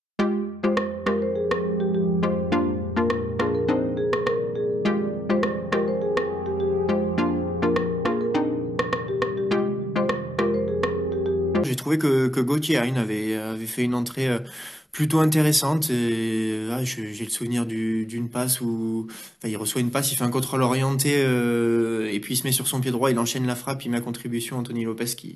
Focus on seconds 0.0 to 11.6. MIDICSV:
0, 0, Header, 1, 5, 480
1, 0, Start_track
1, 0, Tempo, 582524
1, 157, Time_signature, 4, 2, 24, 8
1, 9589, End_track
2, 0, Start_track
2, 0, Title_t, "Marimba"
2, 0, Program_c, 0, 12
2, 521, Note_on_c, 0, 72, 73
2, 596, Note_off_c, 0, 72, 0
2, 875, Note_on_c, 0, 70, 77
2, 959, Note_off_c, 0, 70, 0
2, 1007, Note_on_c, 0, 72, 71
2, 1080, Note_off_c, 0, 72, 0
2, 1117, Note_on_c, 0, 68, 73
2, 1200, Note_off_c, 0, 68, 0
2, 1485, Note_on_c, 0, 67, 72
2, 1558, Note_off_c, 0, 67, 0
2, 1602, Note_on_c, 0, 67, 80
2, 1684, Note_off_c, 0, 67, 0
2, 1839, Note_on_c, 0, 72, 76
2, 1921, Note_off_c, 0, 72, 0
2, 2443, Note_on_c, 0, 70, 75
2, 2517, Note_off_c, 0, 70, 0
2, 2795, Note_on_c, 0, 68, 74
2, 2879, Note_off_c, 0, 68, 0
2, 2922, Note_on_c, 0, 70, 72
2, 2996, Note_off_c, 0, 70, 0
2, 3034, Note_on_c, 0, 72, 80
2, 3118, Note_off_c, 0, 72, 0
2, 3273, Note_on_c, 0, 68, 80
2, 3357, Note_off_c, 0, 68, 0
2, 3513, Note_on_c, 0, 70, 79
2, 3598, Note_off_c, 0, 70, 0
2, 3754, Note_on_c, 0, 68, 77
2, 3838, Note_off_c, 0, 68, 0
2, 4364, Note_on_c, 0, 72, 78
2, 4438, Note_off_c, 0, 72, 0
2, 4715, Note_on_c, 0, 70, 76
2, 4798, Note_off_c, 0, 70, 0
2, 4843, Note_on_c, 0, 72, 71
2, 4917, Note_off_c, 0, 72, 0
2, 4957, Note_on_c, 0, 68, 77
2, 5040, Note_off_c, 0, 68, 0
2, 5324, Note_on_c, 0, 67, 77
2, 5397, Note_off_c, 0, 67, 0
2, 5439, Note_on_c, 0, 67, 79
2, 5521, Note_off_c, 0, 67, 0
2, 5674, Note_on_c, 0, 72, 74
2, 5758, Note_off_c, 0, 72, 0
2, 6284, Note_on_c, 0, 70, 81
2, 6358, Note_off_c, 0, 70, 0
2, 6637, Note_on_c, 0, 68, 74
2, 6720, Note_off_c, 0, 68, 0
2, 6765, Note_on_c, 0, 70, 76
2, 6838, Note_off_c, 0, 70, 0
2, 7485, Note_on_c, 0, 67, 73
2, 7558, Note_off_c, 0, 67, 0
2, 7725, Note_on_c, 0, 67, 69
2, 7799, Note_off_c, 0, 67, 0
2, 8208, Note_on_c, 0, 72, 72
2, 8281, Note_off_c, 0, 72, 0
2, 8558, Note_on_c, 0, 70, 81
2, 8640, Note_off_c, 0, 70, 0
2, 8687, Note_on_c, 0, 72, 67
2, 8760, Note_off_c, 0, 72, 0
2, 8800, Note_on_c, 0, 68, 73
2, 8882, Note_off_c, 0, 68, 0
2, 9164, Note_on_c, 0, 67, 75
2, 9238, Note_off_c, 0, 67, 0
2, 9277, Note_on_c, 0, 67, 82
2, 9360, Note_off_c, 0, 67, 0
2, 9521, Note_on_c, 0, 72, 79
2, 9589, Note_off_c, 0, 72, 0
2, 9589, End_track
3, 0, Start_track
3, 0, Title_t, "Synth pluck"
3, 0, Program_c, 1, 84
3, 156, Note_on_c, 1, 56, 90
3, 158, Note_on_c, 1, 65, 83
3, 161, Note_on_c, 1, 67, 100
3, 323, Note_off_c, 1, 56, 0
3, 324, Note_off_c, 1, 65, 0
3, 325, Note_off_c, 1, 67, 0
3, 524, Note_on_c, 1, 56, 77
3, 525, Note_on_c, 1, 65, 73
3, 529, Note_on_c, 1, 67, 84
3, 681, Note_off_c, 1, 56, 0
3, 682, Note_off_c, 1, 65, 0
3, 683, Note_off_c, 1, 67, 0
3, 876, Note_on_c, 1, 56, 72
3, 878, Note_on_c, 1, 65, 65
3, 881, Note_on_c, 1, 67, 77
3, 1042, Note_off_c, 1, 56, 0
3, 1044, Note_off_c, 1, 65, 0
3, 1045, Note_off_c, 1, 67, 0
3, 1835, Note_on_c, 1, 56, 77
3, 1838, Note_on_c, 1, 65, 74
3, 1840, Note_on_c, 1, 67, 86
3, 2002, Note_off_c, 1, 56, 0
3, 2003, Note_off_c, 1, 65, 0
3, 2005, Note_off_c, 1, 67, 0
3, 2076, Note_on_c, 1, 58, 89
3, 2077, Note_on_c, 1, 62, 82
3, 2080, Note_on_c, 1, 65, 99
3, 2243, Note_off_c, 1, 58, 0
3, 2243, Note_off_c, 1, 62, 0
3, 2244, Note_off_c, 1, 65, 0
3, 2443, Note_on_c, 1, 58, 74
3, 2446, Note_on_c, 1, 62, 72
3, 2448, Note_on_c, 1, 65, 86
3, 2600, Note_off_c, 1, 58, 0
3, 2602, Note_off_c, 1, 62, 0
3, 2603, Note_off_c, 1, 65, 0
3, 2795, Note_on_c, 1, 58, 71
3, 2798, Note_on_c, 1, 62, 68
3, 2800, Note_on_c, 1, 65, 80
3, 2962, Note_off_c, 1, 58, 0
3, 2964, Note_off_c, 1, 62, 0
3, 2965, Note_off_c, 1, 65, 0
3, 3036, Note_on_c, 1, 60, 92
3, 3037, Note_on_c, 1, 62, 84
3, 3039, Note_on_c, 1, 63, 102
3, 3924, Note_off_c, 1, 60, 0
3, 3925, Note_off_c, 1, 62, 0
3, 3926, Note_off_c, 1, 63, 0
3, 3996, Note_on_c, 1, 56, 88
3, 3999, Note_on_c, 1, 65, 87
3, 4001, Note_on_c, 1, 67, 99
3, 4163, Note_off_c, 1, 56, 0
3, 4164, Note_off_c, 1, 65, 0
3, 4165, Note_off_c, 1, 67, 0
3, 4362, Note_on_c, 1, 56, 78
3, 4365, Note_on_c, 1, 65, 70
3, 4368, Note_on_c, 1, 67, 83
3, 4520, Note_off_c, 1, 56, 0
3, 4521, Note_off_c, 1, 65, 0
3, 4523, Note_off_c, 1, 67, 0
3, 4715, Note_on_c, 1, 56, 74
3, 4718, Note_on_c, 1, 65, 65
3, 4720, Note_on_c, 1, 67, 82
3, 4882, Note_off_c, 1, 56, 0
3, 4884, Note_off_c, 1, 65, 0
3, 4885, Note_off_c, 1, 67, 0
3, 5675, Note_on_c, 1, 56, 78
3, 5678, Note_on_c, 1, 65, 71
3, 5680, Note_on_c, 1, 67, 87
3, 5842, Note_off_c, 1, 56, 0
3, 5844, Note_off_c, 1, 65, 0
3, 5845, Note_off_c, 1, 67, 0
3, 5915, Note_on_c, 1, 58, 87
3, 5917, Note_on_c, 1, 62, 80
3, 5920, Note_on_c, 1, 65, 103
3, 6082, Note_off_c, 1, 58, 0
3, 6083, Note_off_c, 1, 62, 0
3, 6085, Note_off_c, 1, 65, 0
3, 6281, Note_on_c, 1, 58, 77
3, 6283, Note_on_c, 1, 62, 73
3, 6286, Note_on_c, 1, 65, 89
3, 6439, Note_off_c, 1, 58, 0
3, 6440, Note_off_c, 1, 62, 0
3, 6442, Note_off_c, 1, 65, 0
3, 6633, Note_on_c, 1, 58, 75
3, 6635, Note_on_c, 1, 62, 70
3, 6638, Note_on_c, 1, 65, 86
3, 6801, Note_off_c, 1, 58, 0
3, 6802, Note_off_c, 1, 62, 0
3, 6804, Note_off_c, 1, 65, 0
3, 6876, Note_on_c, 1, 60, 92
3, 6878, Note_on_c, 1, 62, 85
3, 6880, Note_on_c, 1, 63, 105
3, 7764, Note_off_c, 1, 60, 0
3, 7765, Note_off_c, 1, 62, 0
3, 7766, Note_off_c, 1, 63, 0
3, 7836, Note_on_c, 1, 56, 91
3, 7838, Note_on_c, 1, 65, 82
3, 7841, Note_on_c, 1, 67, 101
3, 8003, Note_off_c, 1, 56, 0
3, 8004, Note_off_c, 1, 65, 0
3, 8005, Note_off_c, 1, 67, 0
3, 8204, Note_on_c, 1, 56, 79
3, 8206, Note_on_c, 1, 65, 72
3, 8209, Note_on_c, 1, 67, 84
3, 8361, Note_off_c, 1, 56, 0
3, 8362, Note_off_c, 1, 65, 0
3, 8363, Note_off_c, 1, 67, 0
3, 8557, Note_on_c, 1, 56, 74
3, 8558, Note_on_c, 1, 65, 69
3, 8561, Note_on_c, 1, 67, 82
3, 8723, Note_off_c, 1, 56, 0
3, 8724, Note_off_c, 1, 65, 0
3, 8725, Note_off_c, 1, 67, 0
3, 9514, Note_on_c, 1, 56, 78
3, 9517, Note_on_c, 1, 65, 71
3, 9519, Note_on_c, 1, 67, 82
3, 9589, Note_off_c, 1, 56, 0
3, 9589, Note_off_c, 1, 65, 0
3, 9589, Note_off_c, 1, 67, 0
3, 9589, End_track
4, 0, Start_track
4, 0, Title_t, "Ambient pad"
4, 0, Program_c, 2, 92
4, 155, Note_on_c, 2, 53, 74
4, 157, Note_on_c, 2, 41, 82
4, 157, Note_on_c, 2, 56, 73
4, 157, Note_on_c, 2, 67, 90
4, 2058, Note_off_c, 2, 41, 0
4, 2058, Note_off_c, 2, 56, 0
4, 2058, Note_off_c, 2, 67, 0
4, 3007, Note_off_c, 2, 53, 0
4, 3995, Note_on_c, 2, 41, 84
4, 3995, Note_on_c, 2, 67, 73
4, 3996, Note_on_c, 2, 53, 73
4, 3997, Note_on_c, 2, 68, 91
4, 5897, Note_off_c, 2, 41, 0
4, 5897, Note_off_c, 2, 67, 0
4, 5898, Note_off_c, 2, 68, 0
4, 6848, Note_off_c, 2, 53, 0
4, 7838, Note_on_c, 2, 67, 75
4, 7839, Note_on_c, 2, 41, 81
4, 7839, Note_on_c, 2, 53, 75
4, 7839, Note_on_c, 2, 68, 89
4, 9589, Note_off_c, 2, 41, 0
4, 9589, Note_off_c, 2, 53, 0
4, 9589, Note_off_c, 2, 67, 0
4, 9589, Note_off_c, 2, 68, 0
4, 9589, End_track
5, 0, Start_track
5, 0, Title_t, "Drums"
5, 635, Note_on_c, 9, 37, 86
5, 718, Note_off_c, 9, 37, 0
5, 878, Note_on_c, 9, 37, 87
5, 960, Note_off_c, 9, 37, 0
5, 1247, Note_on_c, 9, 37, 91
5, 1329, Note_off_c, 9, 37, 0
5, 2555, Note_on_c, 9, 37, 88
5, 2637, Note_off_c, 9, 37, 0
5, 2798, Note_on_c, 9, 37, 91
5, 2881, Note_off_c, 9, 37, 0
5, 3403, Note_on_c, 9, 37, 93
5, 3486, Note_off_c, 9, 37, 0
5, 3516, Note_on_c, 9, 37, 90
5, 3598, Note_off_c, 9, 37, 0
5, 4475, Note_on_c, 9, 37, 90
5, 4557, Note_off_c, 9, 37, 0
5, 4718, Note_on_c, 9, 37, 88
5, 4800, Note_off_c, 9, 37, 0
5, 5085, Note_on_c, 9, 37, 93
5, 5167, Note_off_c, 9, 37, 0
5, 6396, Note_on_c, 9, 37, 90
5, 6478, Note_off_c, 9, 37, 0
5, 6638, Note_on_c, 9, 37, 87
5, 6720, Note_off_c, 9, 37, 0
5, 7245, Note_on_c, 9, 37, 95
5, 7327, Note_off_c, 9, 37, 0
5, 7356, Note_on_c, 9, 37, 83
5, 7439, Note_off_c, 9, 37, 0
5, 7597, Note_on_c, 9, 37, 81
5, 7679, Note_off_c, 9, 37, 0
5, 8316, Note_on_c, 9, 37, 89
5, 8399, Note_off_c, 9, 37, 0
5, 8559, Note_on_c, 9, 37, 90
5, 8642, Note_off_c, 9, 37, 0
5, 8927, Note_on_c, 9, 37, 93
5, 9010, Note_off_c, 9, 37, 0
5, 9589, End_track
0, 0, End_of_file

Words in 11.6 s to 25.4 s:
J'ai trouvé que, que Gauthier avait, avait fait une entrée plutôt intéressante. Ah, j'ai le souvenir d'une passe où il reçoit une passe, il fait un contrôle orienté euh, et puis il se met sur son pied droit, il enchaîne la frappe, il met à contribution Anthony Lopez qui,